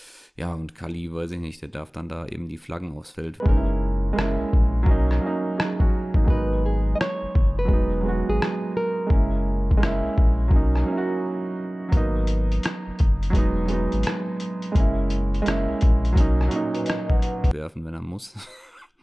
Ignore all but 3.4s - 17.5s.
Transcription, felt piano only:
X:1
M:4/4
L:1/16
Q:"Swing 16ths" 1/4=85
K:B
V:1 name="Felt piano"
z12 [DG] [CF]2 [A,D]- | [A,D] z12 z3 | z16 | z16 |
z16 |]
V:2 name="Felt piano"
[G,A,CDE]4 [G,A,CE]4 [F,A,CD]2 [F,A,CD]6 | [F,G,B,D]8 [F,G,B,D]2 [F,G,B,F]6 | [G,A,CE]4 [G,A,CE]4 [F,A,CD]2 [F,A,CEF]6 | [F,A,B,D]8 [F,G,B,D]2 [F,G,B,D]6 |
[G,A,CE]4 [G,A,CE]4 [F,A,CD]2 [A,,F,CD]6 |]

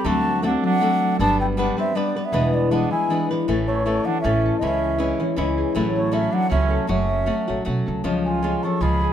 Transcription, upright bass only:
X:1
M:3/4
L:1/8
Q:"Swing" 1/4=158
K:Em
V:1 name="Upright bass" clef=bass
D,,4 z2 | G,,,4 z2 | E,,,4 z2 | [K:A] A,,,4 A,,,2 |
C,,4 C,,2 | A,,,4 C,,2 | F,,,3 A,,, B,,, C,, | C,,4 C,,2 |]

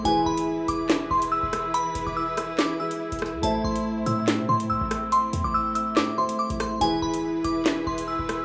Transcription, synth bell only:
X:1
M:4/4
L:1/16
Q:1/4=142
K:Am
V:1 name="Synth bell"
^g2 b4 d'2 z2 c'2 e'4 | b3 d' e'2 e'2 d'2 e'6 | a2 c'4 e'2 z2 c'2 e'4 | c'3 d' e'2 e'2 d'2 c'2 d'2 c'2 |
^g2 b4 d'2 z2 c'2 e'4 |]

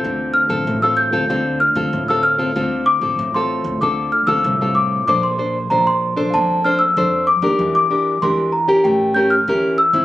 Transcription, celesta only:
X:1
M:4/4
L:1/16
Q:1/4=95
K:Dm
V:1 name="Celesta"
g'2 f'3 e' g'4 f'3 e' f'2- | f'2 d'3 c'3 d'2 f' e'3 d'2 | d' c'3 b c'3 a2 f' e'3 d'2- | d' d'3 c'2 b2 g2 g' f'3 e'2 |]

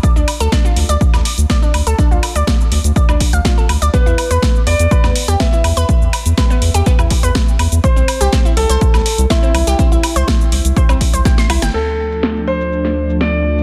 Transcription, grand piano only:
X:1
M:4/4
L:1/8
Q:1/4=123
K:Ddor
V:1 name="Grand piano"
z8 | z8 | B3 d3 e2- | e8 |
c3 A3 E2- | E8 | A3 c3 d2 |]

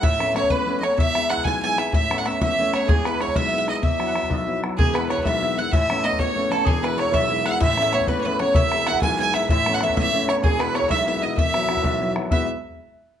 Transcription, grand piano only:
X:1
M:6/8
L:1/8
Q:3/8=127
K:E
V:1 name="Grand piano"
A,, [A,B,C] [A,B,C] E,, [A,B,C] [A,B,C] | E,, [G,B,E] [G,B,E] B,,, [G,B,E] [G,B,E] | A,, [A,B,C] [A,B,C] E,, [A,B,C] [A,B,C] | E,, [G,B,E] [G,B,E] B,,, [G,B,E] [G,B,E] |
E,, [F,B,E] [F,B,E] B,,, [F,B,E] [F,B,E] | [E,,,E,,] [G,B,E] [G,B,E] B,,, [G,B,E] [G,B,E] | [A,,,A,,] [A,B,C] [A,B,C] E,, [A,B,C] [A,B,C] | [E,,,E,,] [G,B,E] [G,B,E] B,,, [G,B,E] [G,B,E] |
[A,,,A,,] [A,B,C] [A,B,C] E,, [A,B,C] [A,B,C] | [E,,,E,,] [G,B,E] [G,B,E] B,,, [G,B,E] [G,B,E] | [A,,,A,,] [A,B,C] [A,B,C] E,, [A,B,C] [A,B,C] | [E,,,E,,] [G,B,E] [G,B,E] B,,, [G,B,E] [G,B,E] |
[E,,,E,,] [F,B,E] [F,B,E] B,,, [F,B,E] [F,B,E] | [E,,B,,G,B,EB] z4 z |]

